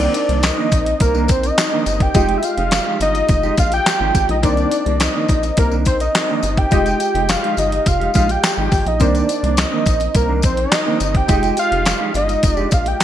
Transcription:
Already playing: D#3 A#3 C4 D4 D#4 A#4 C5 D5
0.00 closed hi-hat, tambourine
0.14 muted clean electric guitar stroke, closed hi-hat, tambourine
0.29 C2 D#3 A#3 D4, closed hi-hat
0.43 D#5, muted clean electric guitar stroke, snare, clap, closed hi-hat, tambourine
0.57 D#3 A#3 D4
0.71 A#1, muted clean electric guitar stroke, kick, closed hi-hat, tambourine
0.86 muted clean electric guitar stroke, closed hi-hat
1.00 C2 A#4, muted clean electric guitar stroke, kick, closed hi-hat, tambourine
1.14 D#3 A#3 D4, tambourine
1.28 A#1 C5, muted clean electric guitar stroke, kick, closed hi-hat, tambourine
1.43 D#5, muted clean electric guitar stroke, closed hi-hat, tambourine
1.58 muted clean electric guitar stroke, snare, clap, closed hi-hat, tambourine
1.72 D#3 A#3 D4
1.86 G1, closed hi-hat, tambourine
2.00 G5, muted clean electric guitar stroke, kick, closed hi-hat
2.14 F1 G#3 D#4 F4 G4 D#5, kick, closed hi-hat, tambourine
2.29 closed hi-hat
2.38 E5
2.43 F5, muted clean electric guitar stroke, closed hi-hat, tambourine
2.57 F1 G#3 D#4 G4, closed hi-hat
2.71 muted clean electric guitar stroke, snare, clap, closed hi-hat, tambourine
2.86 G#3 D#4 G4
3.00 G1 D#5, muted clean electric guitar stroke, closed hi-hat, tambourine
3.15 muted clean electric guitar stroke, closed hi-hat, tambourine
3.29 F1, muted clean electric guitar stroke, kick, closed hi-hat, tambourine
3.43 G#3 D#4 G4, tambourine
3.57 A#1 F5, muted clean electric guitar stroke, kick, closed hi-hat, tambourine
3.72 G5, muted clean electric guitar stroke, closed hi-hat, tambourine
3.86 snare, clap, closed hi-hat, tambourine
4.00 G#1 G#3 D#4 G4
4.15 G#1, muted clean electric guitar stroke, kick, closed hi-hat, tambourine
4.29 A#1 D#5, muted clean electric guitar stroke, closed hi-hat
4.42 C2 D#3 A#3 C4 D4 D#4 A#4 C5 D5, kick, closed hi-hat, tambourine
4.57 closed hi-hat, tambourine
4.71 closed hi-hat, tambourine
4.85 C2 D#3 A#3 D4, closed hi-hat
5.00 D#5, snare, clap, closed hi-hat, tambourine
5.14 D#3 A#3 D4
5.28 A#1, kick, closed hi-hat, tambourine
5.43 muted clean electric guitar stroke, closed hi-hat, tambourine
5.57 C2 A#4, kick, closed hi-hat, tambourine
5.71 D#3 A#3 D4, tambourine
5.85 A#1 C5, kick, closed hi-hat, tambourine
6.00 D#5, muted clean electric guitar stroke, closed hi-hat, tambourine
6.15 muted clean electric guitar stroke, snare, clap, closed hi-hat, tambourine
6.29 D#3 A#3 D4
6.43 G1, closed hi-hat, tambourine
6.57 G5, muted clean electric guitar stroke, kick, closed hi-hat
6.71 F1 G3 G#3 D#4 F4 G4 D#5 G5, kick, closed hi-hat, tambourine
6.77 G#3
6.86 closed hi-hat, tambourine
7.00 muted clean electric guitar stroke, closed hi-hat, tambourine
7.14 F1 G#3 D#4 G4, closed hi-hat
7.29 F5, snare, clap, closed hi-hat, tambourine
7.43 G#3 D#4 G4, closed hi-hat
7.57 G1 D#5, muted clean electric guitar stroke, closed hi-hat, tambourine
7.72 muted clean electric guitar stroke, closed hi-hat
7.86 F1 F5, muted clean electric guitar stroke, kick, closed hi-hat, tambourine
8.00 G#3 D#4 G4, closed hi-hat
8.14 A#1 G#3 D#4 G4 F5, kick, closed hi-hat, tambourine
8.29 G5, muted clean electric guitar stroke, closed hi-hat, tambourine
8.43 muted clean electric guitar stroke, snare, clap, closed hi-hat, tambourine
8.58 G#1 G#3 D#4 G4
8.72 G#1, kick, open hi-hat, tambourine
8.86 A#1 D#5, muted clean electric guitar stroke, closed hi-hat
9.00 C2 D#3 A#3 C4 D4 D#4 A#4 C5 D5, kick, closed hi-hat, tambourine
9.15 closed hi-hat, tambourine
9.29 muted clean electric guitar stroke, closed hi-hat, tambourine
9.43 C2 D#3 A#3 D4, closed hi-hat
9.57 D#5, snare, clap, closed hi-hat, tambourine
9.72 D#3 A#3 D4
9.86 A#1, muted clean electric guitar stroke, kick, closed hi-hat, tambourine
10.00 muted clean electric guitar stroke, closed hi-hat, tambourine
10.14 C2 A#4, muted clean electric guitar stroke, kick, closed hi-hat, tambourine
10.29 D#3 A#3 D4
10.42 A#1 C5, kick, closed hi-hat, tambourine
10.57 D#5, muted clean electric guitar stroke, closed hi-hat
10.72 muted clean electric guitar stroke, snare, clap, closed hi-hat, tambourine
10.86 D#3 A#3 D4
11.00 G1, muted clean electric guitar stroke, closed hi-hat, tambourine
11.14 G5, muted clean electric guitar stroke, kick, closed hi-hat
11.28 F1 G#3 D#4 F4 G4 D#5, kick, closed hi-hat, tambourine
11.43 closed hi-hat, tambourine
11.57 F5, muted clean electric guitar stroke, closed hi-hat, tambourine
11.71 F1 G#3 D#4 G4, closed hi-hat
11.86 snare, clap, closed hi-hat, tambourine
12.00 G#3 D#4 G4
12.14 G1 D#5, muted clean electric guitar stroke, closed hi-hat, tambourine
12.28 muted clean electric guitar stroke, closed hi-hat, tambourine
12.43 F1, muted clean electric guitar stroke, kick, closed hi-hat, tambourine
12.54 D#4 G4 D5, tambourine
12.59 G#3
12.71 A#1 F5, kick, closed hi-hat, tambourine
12.86 G5, muted clean electric guitar stroke, closed hi-hat
13.00 muted clean electric guitar stroke

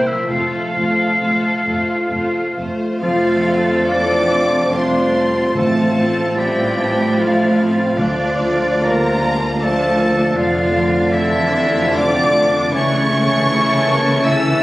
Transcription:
Already playing: C3 G3 A#3 C4 E4 A#4 C5
0.07 F3 E5
0.16 C4 F4
0.24 F4 A4
0.28 F1 F2 A3 A4 C5 F5
0.74 F1 F2 A3 F4 C5
1.19 F1 F2 A3 F4 C5
1.65 F1 F2 A3 F4 C5
2.08 F1 F2 A3 F4 C5
2.54 F1 F2 A3 F4 C5
3.00 F1 F2 F3 A3 C4 F4 A4 F5 A6
3.25 F4
3.47 D3 A4
3.70 C5
3.89 E3 A3 D4 D5 D6
3.93 C4 F5
4.14 A5
4.34 F3 C6
4.55 A5
4.72 F3 G3 C4 D4 F4 C5 C6 A6
4.76 F5
4.95 C5
5.14 C4 A4
5.36 F4
5.53 A1 A2 F3 A3 A4 A5 A6
5.58 C4 F4
5.77 C4
5.97 C4 F4
6.18 A4
6.36 E3 G3 C4 E4 G4 C5 G5
6.60 F5
6.79 A5
7.00 F5
7.17 F3 A3 D4 F4 C5 F5 A6
7.39 A4
7.58 C4 F4
7.79 C4
7.95 D2 D3 F3 A3 D4 F4 D5 A6
8.19 D4
8.41 F4
8.64 A4
8.81 D3 G3 A#3 A#4 D5 A#5
8.86 F4
9.05 F5
9.22 G3 A5
9.41 F5
9.60 F3 A3 D4 A4 D5 A5 A6
9.79 A4
9.99 A#3 F4
10.17 D4
10.34 F1 F2 D3 F3 A3 F4 F5 A6
10.38 D4
10.54 D4
10.71 D3 A4
10.92 D4
11.10 D3 E3 D4 E4 F4 D5 E5
11.31 A5
11.52 G3 D5
11.74 A5
11.94 D3 F3 A3 C4 D4 D5 D6 A6
12.15 A4
12.34 D4
12.52 A3
12.71 C#2 C#3 E3 A3 C#4 E4 C#5 C#6 A6
12.91 A3
13.09 E3 E4
13.28 A4
13.48 A3 E4 A4
13.67 E5
13.86 A#3 A5
14.04 E5
14.24 E3 A3 C#4 E4 A4 E5 E6 A6
14.44 E4

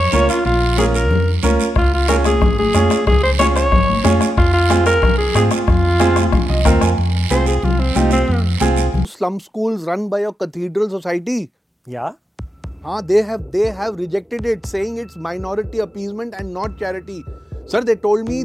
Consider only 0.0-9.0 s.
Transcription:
Already playing: C#5
0.12 C#2 C#4 F4 A#4, high conga, short guiro
0.29 F4, short guiro
0.45 A#1 F4, high conga, long guiro
0.77 C#4 F4 G#4 A#4, high conga, short guiro
0.94 A#4, short guiro
1.10 F2, high conga, low conga, long guiro
1.43 C#2 C#4 F4 A#4, high conga, short guiro
1.60 short guiro
1.76 C#2 F4, bombo low, bombo rim, high conga, long guiro
1.94 F4
2.08 C#4 F4 G#4 A#4, bombo rim, high conga, short guiro
2.24 G#4, bombo rim, high conga, short guiro
2.41 G#1, bombo low, bombo rim, high conga, low conga, long guiro
2.58 G#4, high conga
2.74 F2 C#4 F4 G#4, bombo rim, high conga, short guiro
2.90 bombo rim, short guiro
3.07 C#2 G#4, bombo low, bombo rim, high conga, low conga, long guiro
3.23 C5
3.39 C#4 F4 G#4 C#5, bombo rim, high conga, short guiro
3.56 C#5, bombo rim, short guiro
3.72 G#1, bombo low, bombo rim, high conga, low conga, long guiro
3.89 high conga
4.04 F2 C#4 F4 G#4, bombo rim, high conga, short guiro
4.21 bombo rim, short guiro
4.37 F2 F4, bombo low, bombo rim, high conga, long guiro
4.54 F4
4.69 C4 F4 G#4, bombo rim, high conga, short guiro
4.86 A#4, bombo rim, short guiro
5.02 C2, bombo low, bombo rim, high conga, low conga, long guiro
5.18 G#4
5.35 G#2 C4 F4 G#4, bombo rim, high conga, short guiro
5.51 F4, bombo rim, short guiro
5.67 F2, bombo low, bombo rim, high conga, low conga, long guiro
6.00 C4 F4 G#4, bombo rim, high conga, short guiro
6.16 bombo rim, high conga, short guiro
6.32 C2, bombo low, bombo rim, high conga, low conga, long guiro
6.49 C2 D#5
6.65 D#2 C4 F4 A#4 F5, bombo low, bombo rim, high conga, short guiro
6.81 F2 G#5, bombo rim, short guiro
6.98 F2, high conga, long guiro
7.30 C2 C4 F4 G#4 C5, high conga, short guiro
7.46 G#4, short guiro
7.63 C2 F4, high conga, low conga, long guiro
7.80 C4
7.95 C2 C4 D#4 F4 G4, high conga, short guiro
8.11 C4, short guiro
8.28 F2, high conga, long guiro
8.60 C2 C4 F4 G#4, high conga, short guiro
8.76 short guiro
8.93 C2, high conga, low conga, long guiro

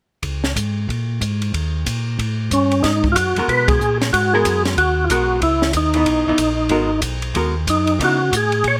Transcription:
0.22 C#2, kick, ride
0.44 snare
0.56 G#2, kick, hi-hat pedal, ride
0.89 A#2, kick, ride
1.21 G#2, kick, hi-hat pedal, ride
1.42 ride
1.54 D#2, kick, ride
1.86 A#2, kick, hi-hat pedal, ride
2.19 A2, kick, ride
2.51 G2 C#4, kick, hi-hat pedal, ride
2.71 ride
2.83 G#2 D#4, kick, snare, ride
3.04 kick
3.12 F#2 F4 F#4, kick, hi-hat pedal, ride
3.35 F#2 G#3 B3 F#4 A#4, ride
3.48 B2 B4, kick, ride
3.68 G#4, kick, ride
3.80 A#2, hi-hat pedal
4.01 snare, ride
4.13 G#2 F#4, kick, ride
4.34 G#3 B3 F#4 G#4 A#4
4.45 F#2, kick, hi-hat pedal, ride
4.65 snare, ride
4.77 D#2 F#4, kick, ride
5.04 F4
5.10 B1 G#3 B3 F#4 A#4, kick, hi-hat pedal, ride
5.42 C#2 E4, kick, ride
5.62 snare
5.73 D#2 D#4, kick, hi-hat pedal, ride
5.94 E3 B3 D#4, ride
6.06 B1, kick, ride
6.27 B1 E3 B3 D#4
6.38 A#1, kick, hi-hat pedal, ride
6.69 G#1 G#3 B3 F#4 A#4, kick, ride
7.02 B1, kick, hi-hat pedal, ride
7.22 ride
7.34 D#2 G#3 B3 F#4 A#4, kick, ride
7.67 F#2 D#4, kick, hi-hat pedal, ride
7.87 ride
8.00 C#3 E3 B3 D#4, kick, ride
8.04 F#4
8.32 A2, kick, hi-hat pedal, ride
8.37 G#4
8.52 ride
8.64 A#2 C#5, kick, ride

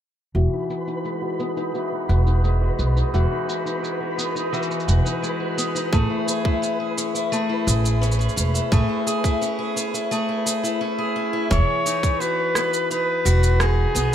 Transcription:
0.35 E1 E3 F#4 B4 B5, shaker
0.52 D#4
0.70 F#4, shaker
0.87 D#4, shaker
1.05 G#3, shaker
1.22 F#4
1.39 B3, shaker
1.57 D#4, shaker
1.74 E3 F#4, shaker
1.92 D#4
2.09 E1 F#4, shaker
2.26 D#4, shaker
2.44 G#3, shaker
2.61 F#4
2.79 B1 B3, shaker
2.96 D#4, shaker
3.13 E1 E3 F#4, shaker
3.31 D#4
3.48 F#4, shaker
3.65 D#4, shaker
3.83 G#3, shaker
4.00 F#4
4.18 B3, shaker
4.35 D#4, shaker
4.53 E3 F#4, shaker
4.63 shaker
4.70 D#4, shaker
4.80 shaker
4.87 E1 F#4, shaker
5.05 D#4, shaker
5.22 G#3, shaker
5.40 F#4
5.57 B3, shaker
5.75 D#4, shaker
5.93 A1 A3 G#4, kick, shaker
6.10 E4
6.28 G#4, shaker
6.45 E4, kick
6.62 C#4, shaker
6.80 G#4
6.97 C#4, shaker
7.15 E4, shaker
7.32 A3 G#4, shaker
7.49 E4
7.67 A1 G#4, shaker
7.84 E4, shaker
8.01 C#4, shaker
8.12 shaker
8.19 G#4, shaker
8.29 shaker
8.36 E1 C#4, shaker
8.54 E4, shaker
8.72 A1 A3 G#4, kick, shaker
8.89 E4
9.07 G#4, shaker
9.24 E4, kick, shaker
9.41 C#4, shaker
9.59 G#4
9.76 C#4, shaker
9.94 E4, shaker
10.11 A3 G#4, shaker
10.29 E4
10.46 G#4, shaker
10.63 E4, shaker
10.81 C#4 E4
10.98 G#4
11.16 C#4
11.33 E4
11.51 E1 E3 B4 C#5 B5, kick, shaker
11.86 D#4, shaker
12.03 kick, shaker
12.20 F#4 B4, shaker
12.55 B3, cross-stick, shaker
12.74 shaker
12.91 D#4 B4, shaker
13.25 E1 F#4, shaker
13.43 shaker
13.60 D#4 G#4, cross-stick, shaker
13.95 B1 B3, shaker

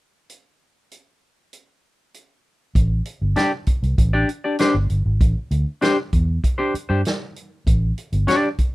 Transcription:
0.29 closed hi-hat
0.91 closed hi-hat
1.53 closed hi-hat
2.14 closed hi-hat
2.75 A1, kick, closed hi-hat
3.05 closed hi-hat
3.22 G1
3.36 D4 G4 D5, snare, closed hi-hat
3.66 muted fingered electric bass stroke, kick, closed hi-hat
3.83 C2, closed hi-hat
3.98 A1, kick, closed hi-hat
4.13 D4 G4 D5
4.29 closed hi-hat
4.44 D4 G4 D5
4.59 D4 G4 C5, snare, closed hi-hat
4.74 G1
4.90 G1, closed hi-hat
5.06 G#1
5.21 A1, kick, closed hi-hat
5.51 D2, closed hi-hat
5.81 D4 G4 C5, snare, closed hi-hat
6.13 E2, kick, closed hi-hat
6.44 kick, closed hi-hat
6.58 D4 G4 C5
6.74 muted fingered electric bass stroke, closed hi-hat
6.89 G2 D4 G4 C5
7.05 snare, closed hi-hat
7.36 closed hi-hat
7.66 A1, kick, closed hi-hat
7.98 closed hi-hat
8.12 G1, closed hi-hat
8.27 D4 G4 D5, snare, closed hi-hat
8.58 muted fingered electric bass stroke, kick, closed hi-hat

